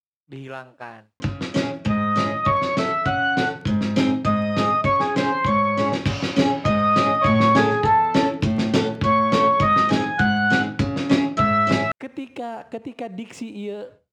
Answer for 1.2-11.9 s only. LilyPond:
<<
  \new Staff \with { instrumentName = "Accordion" } { \time 2/4 \key cis \minor \tempo 4 = 101 r4 dis''4 | cis''8 e''8 fis''8. r16 | r4 dis''4 | cis''16 gis'16 bis'8 cis''8. r16 |
r4 dis''4 | cis''8 gis'8 a'8. r16 | r4 cis''4 | dis''8 gis''8 fis''8. r16 |
r4 e''4 | }
  \new Staff \with { instrumentName = "Steel-string acoustic guitar" } { \time 2/4 \key cis \minor << { r8 <cis' e' gis'>8 r8 <cis' e' gis'>8 | r8 <cis' fis' a'>8 r8 <cis' fis' a'>8 | r8 <bis dis' gis'>8 r8 <bis dis' gis'>8 | r8 <cis' e' gis'>8 r8 <cis' e' gis'>8 |
r8 <cis' e' gis'>8 r8 <cis' e' gis'>8 | r8 <cis' e' a'>8 r8 <cis' e' a'>8 | r8 <cis' fis' a'>8 r8 <cis' fis' a'>8 | r8 <bis dis' gis'>8 r8 <bis dis' gis'>8 |
r8 <cis' e' gis'>8 r8 <cis' e' gis'>8 | } \\ { cis4 gis,4 | fis,4 cis4 | gis,4 gis,4 | cis4 gis,4 |
cis4 gis,4 | a,4 e,4 | a,4 a,4 | gis,4 gis,4 |
cis4 gis,4 | } >> }
  \new DrumStaff \with { instrumentName = "Drums" } \drummode { \time 2/4 bd16 sn16 sn8 bd8 sn8 | bd16 sn16 sn8 bd8 sn8 | bd16 sn16 sn8 bd8 sn8 | bd16 sn16 sn8 bd8 sn16 sn16 |
<cymc bd>16 sn16 <hhp sn>8 bd8 <hhp sn>8 | bd16 sn16 <hhp sn>16 sn16 bd8 <hhp sn>8 | bd16 sn16 <hhp sn>8 bd8 <hhp sn>8 | bd16 sn16 <hhp sn>8 bd8 <hhp sn>8 |
bd16 sn16 <hhp sn>8 bd8 <hhp sn>8 | }
>>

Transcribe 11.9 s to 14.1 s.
Ketika ketika diksi ieu